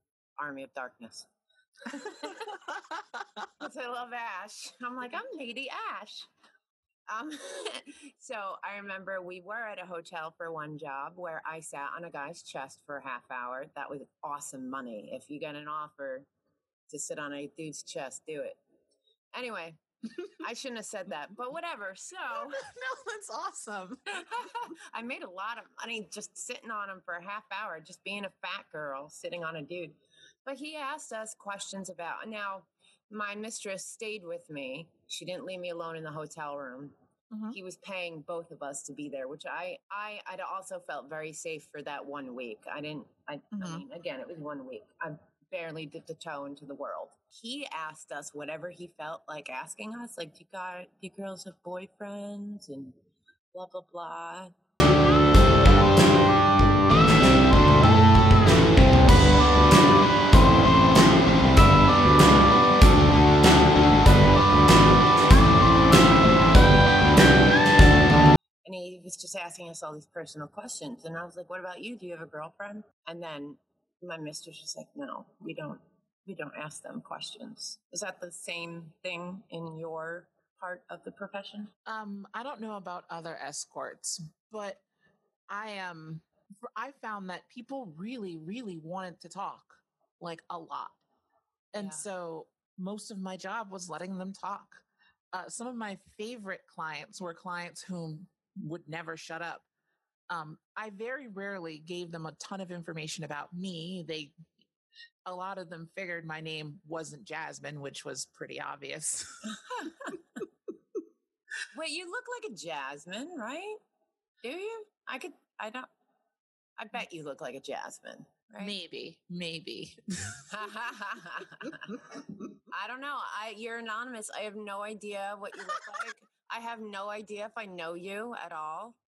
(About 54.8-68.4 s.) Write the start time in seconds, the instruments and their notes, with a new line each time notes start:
Already playing: fingered electric bass D2, overdriven electric guitar D3 A3 D4, harmonica G4
55.05 harmonica A4
55.34 fingered electric bass C2, overdriven electric guitar C3 G3 C4, kick, closed hi-hat
55.65 fingered electric bass G2, overdriven electric guitar G3 D4 G4, kick
55.82 harmonica C5
55.97 snare, closed hi-hat
56.29 harmonica D5
56.59 kick
56.89 fingered electric bass A1, overdriven electric guitar A2 E3 A3, harmonica E5, high tom
57.07 snare
57.21 fingered electric bass C2, overdriven electric guitar C3 G3 C4, snare
57.52 fingered electric bass D2, overdriven electric guitar D3 A3 D4, harmonica C5, kick
57.68 mid tom
57.83 fingered electric bass A2, overdriven electric guitar A3 E4 A4, harmonica A4, mid tom
58.15 kick
58.31 kick
58.46 fingered electric bass A1, overdriven electric guitar A2 E3 A3, snare
58.77 fingered electric bass C2, overdriven electric guitar C3 G3 C4, kick
58.93 floor tom
59.08 fingered electric bass G1, overdriven electric guitar G3 B3 D4 B4, harmonica B4, kick, crash
59.40 overdriven electric guitar G3 B3 D4 B4, harmonica D5
59.56 fingered electric bass D2
59.70 fingered electric bass G2, overdriven electric guitar G3 B3 D4 B4, harmonica D5, snare, closed hi-hat
60.01 overdriven electric guitar G3 B3 D4 B4, harmonica B4
60.33 fingered electric bass A1, overdriven electric guitar A2 A3 C4 E4 C5, harmonica C5, kick, closed hi-hat
60.65 fingered electric bass A1, overdriven electric guitar A2 A3 C4 E4 C5
60.95 overdriven electric guitar A2 A3 C4 E4 C5, snare, closed hi-hat
61.27 fingered electric bass A1, overdriven electric guitar A2 A3 C4 E4 C5
61.42 fingered electric bass C2
61.57 fingered electric bass G1, overdriven electric guitar G3 B3 D4 B4, harmonica E5, kick, closed hi-hat
61.89 overdriven electric guitar G3 B3 D4 B4, harmonica D5
62.05 fingered electric bass D2
62.19 fingered electric bass C#2, overdriven electric guitar G3 B3 D4 B4, snare, closed hi-hat
62.50 overdriven electric guitar G3 B3 D4 B4
62.81 fingered electric bass D2, overdriven electric guitar D3 D4 F#4 A4, kick, closed hi-hat
63.13 fingered electric bass D2, overdriven electric guitar D3 D4 F#4 A4
63.44 overdriven electric guitar D3 D4 F#4 A4, snare, closed hi-hat
63.75 fingered electric bass D2, overdriven electric guitar D3 D4 F#4 A4
63.91 fingered electric bass G#1
64.06 fingered electric bass G1, overdriven electric guitar G3 B3 D4 B4, harmonica B4, kick, closed hi-hat
64.37 overdriven electric guitar G3 B3 D4 B4, harmonica D5
64.53 fingered electric bass D2
64.67 fingered electric bass G#1, overdriven electric guitar G3 B3 D4 B4, snare, closed hi-hat
64.99 overdriven electric guitar G3 B3 D4 B4
65.16 snare
65.30 fingered electric bass A1, overdriven electric guitar A2 A3 C4 E4 C5, harmonica D5, kick, closed hi-hat
65.60 fingered electric bass A1, overdriven electric guitar A2 A3 C4 E4 C5
65.92 overdriven electric guitar A2 A3 C4 E4 C5, harmonica E5, snare, closed hi-hat
66.23 fingered electric bass A1, overdriven electric guitar A2 A3 C4 E4 C5
66.39 fingered electric bass A1
66.54 fingered electric bass G1, overdriven electric guitar G3 B3 D4 B4, harmonica G5, kick, closed hi-hat
66.86 overdriven electric guitar G3 B3 D4 B4
67.02 fingered electric bass D2
67.17 fingered electric bass C2, overdriven electric guitar G3 B3 D4 B4, harmonica G5, snare, closed hi-hat
67.48 overdriven electric guitar G3 B3 D4 B4, harmonica A5
67.65 snare
67.79 fingered electric bass D2, overdriven electric guitar D3 D4 F#4 A4, kick, snare
68.10 fingered electric bass D2, overdriven electric guitar D3 D4 F#4 A4, high tom
68.26 high tom